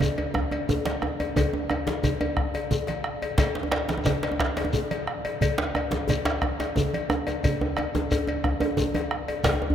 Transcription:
0.00 bombo rim, cowbell, djembe tone, low conga, djembe bass, shekere
0.18 cowbell, djembe tone
0.34 bombo rim, bombo low, djembe tone, high conga
0.51 cowbell, djembe tone
0.69 djembe tone, low conga, djembe bass, shekere
0.85 cowbell, djembe slap, high conga
1.02 bombo rim, djembe tone
1.20 cowbell, djembe tone
1.36 bombo low, cowbell, djembe tone, high conga, low conga, djembe bass, shekere
1.53 djembe tone
1.70 bombo rim, cowbell, djembe tone
1.87 djembe slap, djembe tone, high conga, shekere
2.03 bombo rim, cowbell, djembe tone, low conga, djembe bass, shekere
2.21 cowbell, djembe tone
2.37 bombo rim, bombo low, high conga
2.54 cowbell, djembe tone
2.71 low conga, djembe bass, shekere
2.87 cowbell, djembe slap, high conga
3.04 bombo rim
3.22 cowbell, djembe tone
3.38 bombo low, cowbell, djembe slap, high conga, djembe bass, low conga, shekere
3.55 djembe slap
3.63 djembe tone
3.72 bombo rim, cowbell, djembe slap
3.88 djembe slap, djembe tone, high conga, shekere
3.98 djembe tone
4.05 cowbell, djembe slap, djembe bass, low conga, shekere
4.23 cowbell, djembe slap
4.32 djembe tone
4.40 bombo rim, bombo low, djembe slap, high conga
4.57 cowbell, djembe slap, djembe tone
4.65 djembe tone
4.73 low conga, djembe bass, shekere
4.91 cowbell, djembe slap, high conga
5.07 bombo rim
5.25 cowbell, djembe tone
5.41 bombo rim, bombo low, cowbell, high conga, low conga, djembe bass, shekere
5.58 bombo rim, djembe slap
5.75 bombo rim, cowbell, djembe tone
5.91 djembe slap, djembe tone, high conga, shekere
6.08 cowbell, djembe tone, djembe bass, low conga, shekere
6.25 cowbell, djembe slap, shekere
6.42 bombo rim, bombo low, djembe slap, djembe tone, high conga
6.60 bombo rim, cowbell, djembe slap, djembe tone, shekere
6.76 djembe tone, low conga, djembe bass, shekere
6.93 bombo rim, cowbell, high conga, djembe bass
7.10 bombo rim, djembe slap, djembe tone, shekere
7.27 cowbell, djembe slap, djembe tone, shekere
7.43 bombo low, cowbell, djembe tone, high conga, djembe bass, low conga, shekere
7.61 djembe tone
7.77 bombo rim, cowbell, djembe tone
7.95 djembe slap, djembe tone, high conga, shekere
8.11 bombo rim, cowbell, djembe tone, djembe bass, shekere
8.27 cowbell, djembe tone
8.44 bombo rim, bombo low, high conga, djembe tone
8.60 cowbell, djembe tone
8.62 djembe tone
8.77 djembe tone, low conga, djembe bass, shekere
8.94 cowbell, djembe slap, high conga, djembe tone
9.11 bombo rim
9.28 cowbell, djembe tone
9.44 bombo low, cowbell, djembe slap, high conga, low conga, djembe bass, shekere
9.53 djembe tone
9.62 djembe tone
9.70 djembe bass

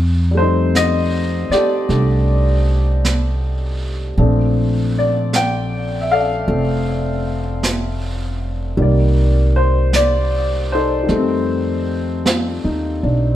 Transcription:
Already playing: F2
0.31 G3 A3
0.37 C4 C5
0.42 D#4
0.75 D#5, brush sweep, snare, hi-hat pedal
1.50 G4 A4 D5, muted upright bass stroke, snare
1.89 C2 A3 D4, brush sweep, snare
3.05 brush sweep, snare, hi-hat pedal
4.18 A#1 F3 A3 C4 D4, brush sweep
4.99 D5
5.33 G5, brush sweep, snare, hi-hat pedal
6.01 E5
6.11 A4 D5 F5
6.48 F1 A3 C4, brush sweep
7.63 brush sweep, snare, hi-hat pedal
8.77 C2 D#3 G3 A#3, brush sweep
8.82 D5
9.56 C5
9.93 D5, brush sweep, snare, hi-hat pedal
10.72 D#4 A4 C5
11.03 D#3 G3
11.08 F2 A3, brush sweep, snare
11.15 C4
12.26 F4, brush sweep, snare, hi-hat pedal
12.64 D#2 D#4
13.03 B1 D4

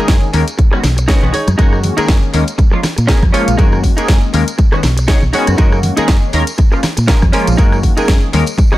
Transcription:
Already playing: D#3 G#3 A#3 C#4 D#4 G#4
0.00 A#4
0.08 F#2, kick, snare, closed hi-hat
0.23 tambourine
0.33 D#2 D#3 G#3 A#3 C#4 A#4, muted clean electric guitar stroke, open hi-hat
0.48 closed hi-hat, tambourine
0.58 muted clean electric guitar stroke, kick, closed hi-hat, tambourine, high conga
0.71 D#3 G#3 B3 C#4 F#4, muted clean electric guitar stroke, muted fingered electric bass stroke, cross-stick, tambourine
0.83 B1, muted clean electric guitar stroke, snare, open hi-hat, low conga
0.97 muted clean electric guitar stroke, closed hi-hat, tambourine
1.08 D#3 G#3 B3 C#4 D#4 F#4 G#4 C#5, kick, snare, closed hi-hat
1.22 B1 D#3 G#3 B3 C#4 F#4, tambourine, low conga
1.33 D#4 G#4 C#5, muted fingered electric bass stroke, open hi-hat
1.47 F#2, cross-stick, closed hi-hat, tambourine, high conga
1.58 F#2 D#3 G#3 A#3 C#4 D#4 F#4 G#4 A#4, kick, closed hi-hat, tambourine
1.73 cross-stick, tambourine
1.84 open hi-hat, low conga
1.97 D#3 G#3 A#3 C#4 D#4 G#4 A#4, muted fingered electric bass stroke, closed hi-hat, tambourine
2.08 F#2, kick, snare, closed hi-hat
2.23 tambourine
2.33 D#2 D#3 G#3 A#3 C#4 A#4, muted clean electric guitar stroke, open hi-hat
2.47 closed hi-hat, tambourine
2.58 muted clean electric guitar stroke, kick, closed hi-hat, tambourine, high conga
2.71 F3 G#3 A#3 C#4 F4, muted clean electric guitar stroke, tambourine
2.83 muted clean electric guitar stroke, cross-stick, snare, open hi-hat, low conga
2.96 A#2, muted clean electric guitar stroke, closed hi-hat, tambourine
3.07 F3 G#3 A#3 C#4 G#4 A#4, kick, snare, closed hi-hat
3.22 F2, kick, cross-stick, tambourine, low conga
3.32 F3 G#3 A#3 C#4 F4 G#4 C#5, muted fingered electric bass stroke, open hi-hat
3.48 A#1, closed hi-hat, tambourine
3.57 F#2 D#3 G#3 A#3 C#4 D#4 F#4 G#4 A#4, kick, closed hi-hat, tambourine
3.72 cross-stick, tambourine
3.83 kick, open hi-hat, low conga
3.97 D#3 G#3 A#3 C#4 D#4 G#4 A#4, muted fingered electric bass stroke, closed hi-hat, tambourine
4.08 F#2, kick, snare, closed hi-hat, tambourine
4.22 tambourine
4.33 D#2 D#3 G#3 A#3 C#4 A#4, muted clean electric guitar stroke, open hi-hat
4.48 closed hi-hat, tambourine
4.58 muted clean electric guitar stroke, kick, closed hi-hat, tambourine, high conga
4.72 D#3 G#3 B3 C#4 F#4, muted clean electric guitar stroke, muted fingered electric bass stroke, cross-stick, tambourine
4.83 B1, muted clean electric guitar stroke, snare, open hi-hat, low conga
4.97 muted clean electric guitar stroke, closed hi-hat, tambourine
5.08 D#3 G#3 B3 C#4 D#4 G#4 C#5, kick, snare, closed hi-hat
5.22 B1, tambourine, low conga
5.33 D#3 G#3 B3 C#4 D#4 F#4 G#4 C#5, muted fingered electric bass stroke, open hi-hat
5.47 F#2, cross-stick, closed hi-hat, tambourine
5.58 F#2 D#3 G#3 A#3 C#4 D#4 F#4 G#4 A#4, kick, closed hi-hat, tambourine
5.72 cross-stick, tambourine
5.83 open hi-hat, low conga
5.97 D#3 G#3 A#3 C#4 D#4 G#4 A#4, muted fingered electric bass stroke, closed hi-hat, tambourine
6.08 F#2, kick, snare, closed hi-hat, tambourine
6.22 tambourine
6.33 D#2 D#3 G#3 A#3 C#4 A#4, muted clean electric guitar stroke, open hi-hat
6.47 closed hi-hat, tambourine
6.58 muted clean electric guitar stroke, kick, closed hi-hat, tambourine, high conga
6.72 F3 G#3 A#3 C#4 F4, muted clean electric guitar stroke, tambourine
6.83 muted clean electric guitar stroke, cross-stick, snare, open hi-hat, low conga
6.97 A#2, muted clean electric guitar stroke, closed hi-hat, tambourine
7.07 F3 G#3 A#3 C#4 G#4 A#4, kick, snare, closed hi-hat
7.22 F2, kick, cross-stick, tambourine, low conga
7.32 F3 G#3 A#3 C#4 F4 G#4 A#4, muted fingered electric bass stroke, open hi-hat
7.47 A#1, closed hi-hat, tambourine
7.57 F#2 D#3 G#3 A#3 C#4 D#4 F#4 G#4 A#4, kick, closed hi-hat
7.72 cross-stick, tambourine
7.83 kick, open hi-hat, low conga
7.97 D#3 G#3 A#3 C#4 D#4 G#4 A#4, muted fingered electric bass stroke, closed hi-hat, tambourine
8.08 F#2, kick, snare, closed hi-hat
8.22 tambourine
8.32 D#2 D#3 G#3 A#3 C#4 A#4, muted clean electric guitar stroke, open hi-hat, high conga
8.46 closed hi-hat, tambourine
8.58 muted clean electric guitar stroke, kick, closed hi-hat, tambourine, high conga
8.72 D#3 G#3 B3 C#4 F#4, muted clean electric guitar stroke, muted fingered electric bass stroke, cross-stick, tambourine

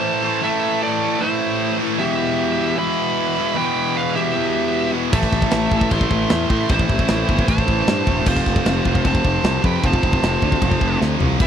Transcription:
Already playing: A2 E3 A3 C5 A5
0.22 A2 E3 A3
0.42 A2 E3 A3 A4 E5
0.83 A4 D5
1.02 A2 E3 A3
1.20 A2 E3 A3 E4 C5
1.79 A2 E3 A3
1.98 E2 B2 E3 G4 E5
2.58 E2 B2 E3
2.77 E2 B2 E3 E5 B5
3.36 E2 B2 E3
3.54 E2 B2 B4 G5
3.59 E3
3.97 B4 F5
4.15 E2 B2 E3 G4 E5
4.34 E2 B2 E3
4.92 E2 B2 E3
5.11 A1 A2 E3 A4 E5, kick, crash, china
5.15 A3
5.23 kick
5.32 A1, kick
5.42 kick
5.51 A1, snare, china
5.71 A1 E3 A3, kick
5.76 A2
5.81 kick
5.91 A1 A2 E3 A3 E5 C6, kick, china
6.01 kick
6.11 A1, kick
6.29 E2, snare, china
6.49 A2 E3 A3, kick
6.69 A1 A2 E3 A3 C5, kick, china
6.73 E4
6.79 kick
6.89 A1, kick
6.99 kick
7.08 A1, snare, china
7.28 G1 A2 E3 A3, kick
7.39 kick
7.47 A1 A2 E3 A3 C5 A5, kick, china
7.58 kick
7.68 A1, kick
7.87 G2, snare, china
8.06 E1 A2 E3 A3, kick
8.25 F1 F2 C3 F4 C5, kick, china, crash
8.29 F3
8.37 kick
8.46 F1, kick
8.56 kick
8.66 F1, snare, china
8.85 F1 C3 F3, kick
8.89 F2
8.95 kick
9.04 F1 F2 C3 F3 C5 A5, kick, china
9.15 kick
9.25 F1, kick
9.44 C2, snare, china
9.62 F2 C3 F3 B4 G5, kick
9.81 F1 F2 C3 F3 C5, kick, china
9.87 A5
9.93 kick
10.03 F1, kick
10.13 kick
10.23 F1, snare, china
10.42 D2 F2 C3 F3, kick
10.52 kick
10.61 F1 F2 C3 F3, kick, china
10.71 kick
10.81 F1, kick
11.01 D2, snare
11.19 C2 F2 C3 F3, floor tom
11.39 E1 E2 B2 E3 E5, kick, crash

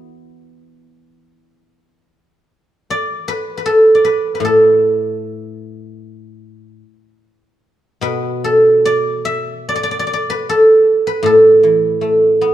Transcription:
Already playing: E3 B3 E4 F#4 A4
2.90 D5
3.28 B4
3.57 B4
3.66 A4
3.95 D5
4.05 B4
4.35 B4
4.40 A2
4.45 A4
8.01 B2 B4
8.44 A4
8.85 D5
9.25 E5
9.69 D5
9.76 D5
9.83 D5
9.91 D5
9.99 D5
10.07 D5
10.13 D5
10.30 B4
10.49 A4
11.07 B4
11.23 A2 A4
11.63 E3
12.01 A3
12.41 B3

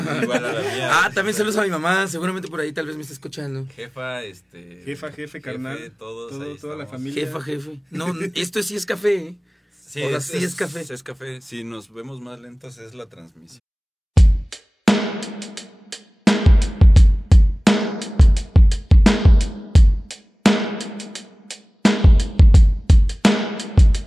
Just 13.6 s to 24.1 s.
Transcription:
14.17 kick, closed hi-hat
14.52 closed hi-hat
14.88 snare, closed hi-hat
15.23 closed hi-hat
15.42 closed hi-hat
15.57 closed hi-hat
15.92 closed hi-hat
16.27 snare, closed hi-hat
16.46 kick
16.62 closed hi-hat
16.81 kick
16.96 kick, closed hi-hat
17.32 kick, closed hi-hat
17.67 snare, closed hi-hat
18.02 closed hi-hat
18.20 kick, closed hi-hat
18.37 closed hi-hat
18.56 kick
18.72 closed hi-hat
18.91 kick
19.06 snare, closed hi-hat
19.25 kick
19.41 closed hi-hat
19.75 kick, closed hi-hat
20.11 closed hi-hat
20.46 snare, closed hi-hat
20.81 closed hi-hat
21.00 closed hi-hat
21.15 closed hi-hat
21.51 closed hi-hat
21.85 snare, closed hi-hat
22.04 kick
22.20 closed hi-hat
22.39 kick
22.54 kick, closed hi-hat
22.90 kick, closed hi-hat
23.09 closed hi-hat
23.25 snare, closed hi-hat
23.60 closed hi-hat
23.78 kick, closed hi-hat
23.95 closed hi-hat

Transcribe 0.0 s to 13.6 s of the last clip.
Igual a la mía. Ah, también saludos a mi mamá. Seguramente por ahí tal vez me está escuchando. Jefa, este. Jefa, jefe, carnal. todos. Todo- ahí toda la familia. Jefa, jefe. No, esto sí es café. ¿eh? Sí, O sea, es, sí es café. Es café. Si nos vemos más lentos es la transmisión.